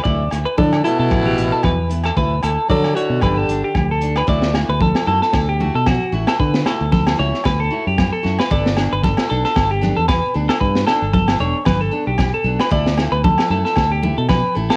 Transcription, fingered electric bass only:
X:1
M:4/4
L:1/16
Q:"Swing 16ths" 1/4=114
K:D
V:1 name="Fingered electric bass" clef=bass
D,,2 D,, z D,2 z B,, A,,,2 A,,, z E,,4 | D,,2 D,, z D,2 z B,, G,,,2 G,,, z D,,4 | D,,3 D,,2 z F,, z D,,3 B,,2 z A,,, z | D,2 z D,,3 C,, z D,,2 z F,,2 z F,, z |
G,,,3 G,,,2 z B,,, z G,,,3 E,,2 z D,, z | G,,2 z G,,,3 E,,, z G,,,2 z B,,,2 z B,,, z | D,,3 D,,2 z F,, z D,,3 B,,2 z A,,, z |]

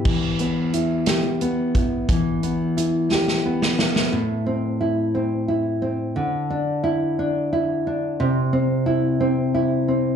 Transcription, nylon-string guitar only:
X:1
M:6/8
L:1/8
Q:3/8=59
K:Ephr
V:1 name="Nylon-string guitar"
E, B, E G B, E | E, B, E G B, E | A,, C E C E C | D, D E D E D |
C, C E C E C |]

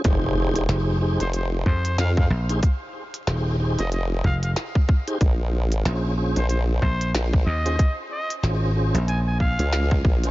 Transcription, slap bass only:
X:1
M:4/4
L:1/16
Q:"Swing 16ths" 1/4=93
K:Fm
V:1 name="Slap bass" clef=bass
z4 F,,,3 z3 F,,2 z2 B,,,2 | z4 E,,,3 z3 F,,,2 z4 | z4 B,,,3 z3 B,,,2 z2 E,,2 | z4 A,,,3 B,,,4 z4 z |]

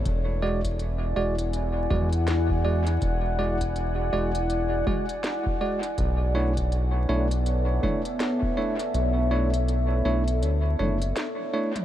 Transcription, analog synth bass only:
X:1
M:4/4
L:1/8
Q:"Swing 16ths" 1/4=81
K:Emix
V:1 name="Analog synth bass" clef=bass
E,,,3 E,,,2 E,,3 | E,,,3 E,,,2 z3 | B,,,3 B,,,2 z3 | B,,,3 B,,, D,, F,,, z2 |]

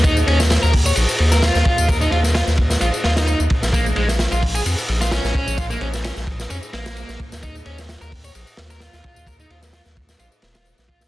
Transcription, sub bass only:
X:1
M:4/4
L:1/16
Q:"Swing 16ths" 1/4=130
K:Ebdor
V:1 name="Sub bass" clef=bass
E,,2 E,,3 E,,3 B,,, z E,,3 E,, z E,,- | E,,2 E,,3 E,,3 B,,, z E,,3 E,, z B,,,- | B,,,2 B,,,3 B,,,3 F,, z B,,,3 B,,, z B,,,- | B,,,2 B,,,3 B,,,3 F,, z B,,,3 B,,, z E,,- |
E,,2 E,,3 E,,3 B,,, z E,,3 E,, z E,,- | E,,2 E,,3 E,,3 B,,, z E,,,3 B,,,2 E,, |]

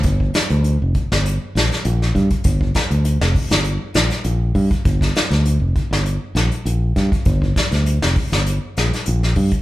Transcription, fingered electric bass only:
X:1
M:4/4
L:1/16
Q:1/4=100
K:Gm
V:1 name="Fingered electric bass" clef=bass
G,,,2 z D,,2 F,,, z G,,,2 z B,,, z B,,,2 G,, z | G,,,2 z D,,2 F,,, z G,,,2 z B,,, z B,,,2 G,, z | G,,,2 z D,,2 F,,, z G,,,2 z B,,, z B,,,2 G,, z | G,,,2 z D,,2 F,,, z G,,,2 z B,,, z B,,,2 G,, z |]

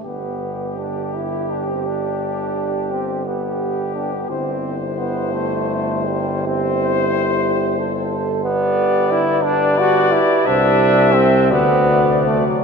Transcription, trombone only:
X:1
M:12/8
L:1/16
Q:3/8=58
K:G
V:1 name="Trombone"
B,4 D2 E2 D C D6 C2 B,4 D B, | C4 B,2 A,4 G,2 C4 z8 | B,4 E2 D2 F2 E2 D4 C2 B,4 A, F, |]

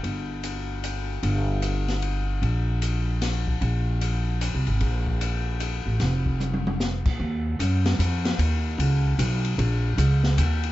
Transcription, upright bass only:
X:1
M:3/4
L:1/8
Q:"Swing" 1/4=151
K:Bb
V:1 name="Upright bass" clef=bass
G,,,6 | G,,,6 | B,,,6 | B,,,4- (3B,,, C,, _A,,, |
B,,,4- B,,, A,,, | F,,,4- F,,, B,, | [K:Ebm] E,,2 G,,2 F,,2 | E,,2 D,,2 C,,2 |
B,,,2 D,,2 E,,2 |]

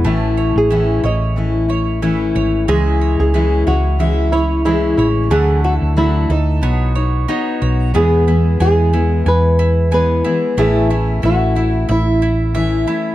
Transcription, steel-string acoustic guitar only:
X:1
M:4/4
L:1/8
Q:"Swing 16ths" 1/4=91
K:E
V:1 name="Steel-string acoustic guitar"
[A,,E,A,CE]2 [A,,E,A,CE] [A,CE] [E,A,CE] [A,CE] [E,A,CE]2 | [C,E,G,CE]2 [C,E,G,CE] [G,CE] [E,G,CE] [G,CE] [C,E,G,CE]2 | [=D,F,A,=DE]2 [D,F,A,DE] A, [B,^DFc] [DFc] [B,DFc]2 | [E,,B,,E,G,B,G] [E,G,B,G] [E,G,B,G] [E,G,B,G]3 [E,G,B,G] [E,G,B,G] |
[A,,E,A,CE] [A,CE] [E,A,CE] [A,CE]3 [E,A,CE] [A,CE] |]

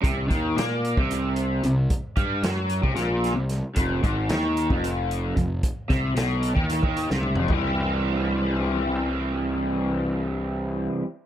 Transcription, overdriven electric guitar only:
X:1
M:7/8
L:1/16
Q:1/4=112
K:Cmix
V:1 name="Overdriven electric guitar" clef=bass
C,2 _E,2 B,3 C,4- C, C,2 | z2 G,2 ^F,3 C, B,,3 C,2 z | F,,2 _A,,2 _E,3 F,,4- F,, F,,2 | z2 C,2 =B,,3 _E,2 E,2 C,2 F,, |
[C,E,G,CE]12- [C,E,G,CE]2- | [C,E,G,CE]12- [C,E,G,CE]2 |]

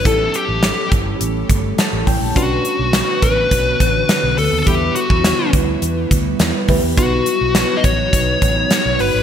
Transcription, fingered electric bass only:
X:1
M:4/4
L:1/16
Q:1/4=104
K:Bm
V:1 name="Fingered electric bass" clef=bass
A,,,2 z A,,,2 z G,,,2 A,,,2 G,,,2 z A,,, A,,, ^A,,, | B,,,2 z B,,,2 z A,,,2 B,,,2 A,,,2 z B,,, D,, ^D,, | E,,2 z E,,2 z D,,2 E,,2 D,,2 E,, z D,, E,, | B,,,2 z B,,,2 z A,,,2 B,,,2 A,,,2 z B,,, G,,, ^G,,, |]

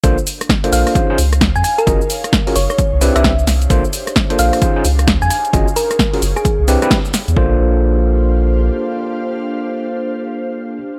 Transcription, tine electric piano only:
X:1
M:4/4
L:1/16
Q:"Swing 16ths" 1/4=131
K:Bb
V:1 name="Tine electric piano"
[B,DFAc] z4 [B,DFAc]3 [_DEF_Ac] [DEFAc] z6 | [_DF_G_Ae] z4 [DFGAB] z4 [C=D=E=G=B] [CDEGB] z4 | [B,DFAc] z4 [B,DFAc]3 [_DEF_Ac] [DEFAc] z6 | [_DF_G_Ae] z4 [DFGAB] z4 [C=D=E=G=B] [CDEGB] z4 |
[B,DFAc]16- | [B,DFAc]16 |]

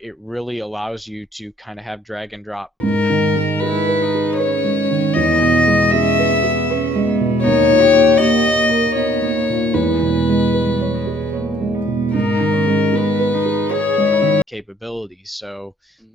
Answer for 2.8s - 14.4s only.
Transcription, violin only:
X:1
M:3/4
L:1/8
Q:1/4=78
K:G#m
V:1 name="Violin"
A2 B2 c2 | d2 e3 z | c2 d2 c2 | B4 z2 |
A2 B2 c2 |]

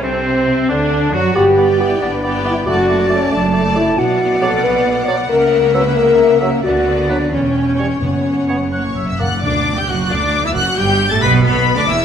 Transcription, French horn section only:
X:1
M:6/8
L:1/16
Q:3/8=90
K:D
V:1 name="French horn section"
=C6 D4 F2 | G4 E2 D4 E2 | F4 C2 D2 z2 E2 | [K:Edor] F4 A2 B4 d2 |
^A4 B2 A4 ^A,2 | F4 D2 C6 | C8- C2 z2 | D,3 G, F,2 D,3 E, F,2 |
G,3 A, B,2 B,,3 D, E,2 |]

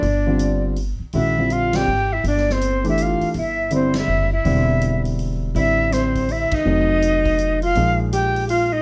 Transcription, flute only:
X:1
M:3/4
L:1/16
Q:"Swing" 1/4=163
K:Aphr
V:1 name="Flute"
d6 z6 | e4 f2 g4 e2 | d2 c4 e2 f3 z | e4 c2 e4 e2- |
e6 z6 | e4 c4 e2 _e2- | _e8- e2 f2- | [K:Cphr] f2 z2 g4 f2 e2 |]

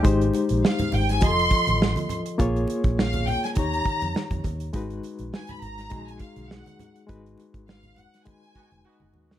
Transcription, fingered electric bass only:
X:1
M:4/4
L:1/16
Q:"Swing 16ths" 1/4=102
K:G#dor
V:1 name="Fingered electric bass" clef=bass
G,,,2 z A,,, z2 G,,,2 =F,,,2 z =A,,,2 z3 | A,,,2 z A,,,4 z D,,2 z E,, z E,, D,,2 | G,,,2 z A,,, z2 G,,,2 A,,,2 z B,,,2 z3 | G,,,2 z G,,,4 z4 E,,, z F,,, D,,2 |]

